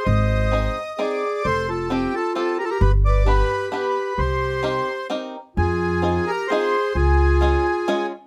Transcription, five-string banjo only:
\new Staff \with { instrumentName = "Five-string banjo" } { \time 3/4 \key c \minor \tempo 4 = 131 r4 <c' ees' aes' c''>8 r8 <c' ees' aes' c''>8 r8 | r4 <c' f' g' a'>8 r8 <c' f' g' a'>8 r8 | r4 <b d' g' b'>8 r8 <b d' g' b'>8 r8 | r4 <c' ees' g' bes'>8 r8 <c' ees' g' bes'>8 r8 |
\key f \minor r4 <c' ees' f' aes'>8 r8 <c' ees' f' aes'>8 r8 | r4 <aes des' f' aes'>8 r8 <aes des' f' aes'>8 r8 | }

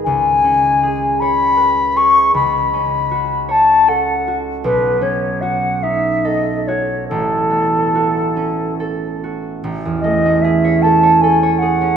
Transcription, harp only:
\new Staff \with { instrumentName = "Harp" } { \time 3/4 \key a \lydian \tempo 4 = 76 <cis, gis' b'>8 cis'8 gis'8 cis''8 b'8 gis'8 | cis,8 cis'8 fis'8 cis''8 a'8 fis'8 | b,,8 cis'8 fis'8 dis'8 a'8 fis'8 | a,,8 b8 fis'8 cis'8 a'8 fis'8 |
a,,16 e,16 a16 cis'16 gis'16 cis''16 a'16 cis''16 a'16 cis''16 gis'16 cis'16 | }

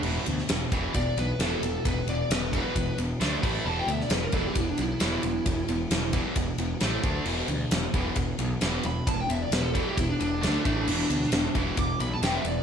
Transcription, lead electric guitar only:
\new Staff \with { instrumentName = "Lead electric guitar" } { \time 4/4 \key a \dorian \tempo 4 = 133 r2 d''8 b'8 a'4 | b'8 d''8 b'8 b'4 r4 b''8 | a''16 g''16 e''16 d''16 b'16 ais'16 a'16 g'16 e'16 d'16 e'4.~ | e'4. r2 r8 |
r2. r8 b''8 | a''16 g''16 e''16 d''16 b'16 a'16 a'16 g'16 e'16 d'16 d'4.~ | d'4. r8 d'''8 b''16 a''16 g''16 e''16 d''8 | }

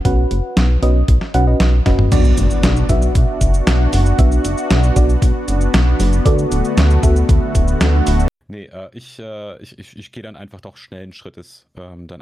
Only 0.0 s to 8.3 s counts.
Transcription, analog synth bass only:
\new Staff \with { instrumentName = "Analog synth bass" } { \clef bass \time 4/4 \key b \mixolydian \tempo 4 = 116 b,,8 fis,,8 b,,8 b,,8 b,,8 b,,8 b,,8 fis,,8 | \key b \dorian b,,8 fis,,8 b,,8 b,,8 b,,8 fis,,8 b,,8 fis,,8 | b,,8 fis,,8 b,,8 b,,8 b,,8 fis,,8 b,,8 fis,,8 | d,8 d,,8 d,8 d,8 d,8 d,,8 d,8 d,,8 | }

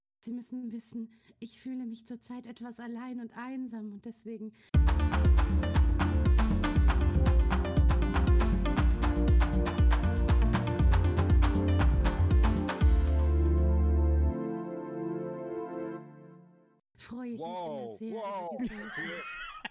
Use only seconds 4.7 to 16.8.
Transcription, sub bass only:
\new Staff \with { instrumentName = "Sub bass" } { \clef bass \time 4/4 \key d \minor \tempo 4 = 119 d,8. d,8. d,16 r16 d,16 r8 d,16 r16 d,,8. | c,8. c,8. c,16 r16 c,16 r8 c,16 r16 g,,8. | bes,,8. bes,,8. bes,,16 r16 bes,,16 r8 bes,,16 r16 bes,8. | f,8. f,8. f,8 f,,8. f,16 r16 f,16 r8 |
d,2. r4 | r1 | }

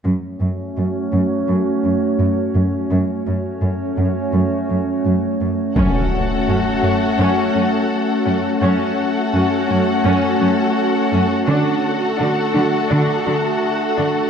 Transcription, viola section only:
\new Staff \with { instrumentName = "Viola section" } { \time 4/4 \key fis \minor \tempo 4 = 84 << { r1 | r1 | fis'1 | fis'1 |
fis'1 | } \\ { r1 | r1 | cis'8 r8 cis'8 cis'8 cis'8 cis'8 r8 cis'8 | cis'8 r8 cis'8 cis'8 cis'8 cis'8 r8 cis'8 |
d'8 r8 d'8 d'8 d'8 d'8 r8 d'8 | } >> }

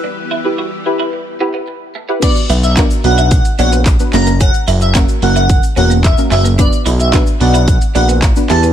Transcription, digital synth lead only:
\new Staff \with { instrumentName = "Digital synth lead" } { \time 4/4 \key b \minor \tempo 4 = 110 r1 | d''16 r8 e''16 r8 fis''8. r16 fis''16 r8. ais''16 r16 | fis''16 r8 e''16 r8 fis''8. r16 fis''16 r16 e''16 r16 e''16 r16 | d''16 r8 e''16 r8 fis''8. r16 fis''16 r8. a''16 r16 | }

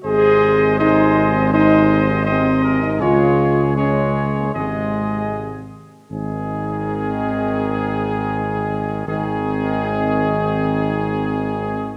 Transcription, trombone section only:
\new Staff \with { instrumentName = "Trombone section" } { \clef bass \time 4/4 \key aes \major \tempo 4 = 81 <c aes>4 <c aes>4 <c aes>4 <c aes>4 | <des aes>4 <des aes>4 <c aes>4. r8 | ees1 | ees1 | }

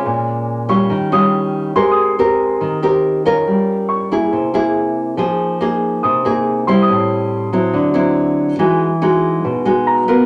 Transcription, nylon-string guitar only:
\new Staff \with { instrumentName = "Nylon-string guitar" } { \time 4/4 \key f \dorian \tempo 4 = 140 << { <aes des' f'>4. <g des' f'>4 <g des' f'>4. | <c' g' bes'>4 <c' g' bes'>4. <c' g' bes'>4 <des' f' bes'>8~ | <des' f' bes'>4. <bes fes' aes'>4 <bes e' aes'>4. | <bes ees' aes'>4 <bes ees' aes'>4. <bes ees' aes'>4 <g c' fes'>8~ |
<g c' fes'>4. <ges c' e'>4 <fis c' e'>4. | <gis dis' fis'>8 r8 <gis dis' fis'>4. <gis dis' fis'>4 <b f' bes'>8 | } \\ { bes,2 ees2 | aes2 ees2 | g2 c2 | f2 c2 |
a,2 d2 | e2 b,2 | } >> }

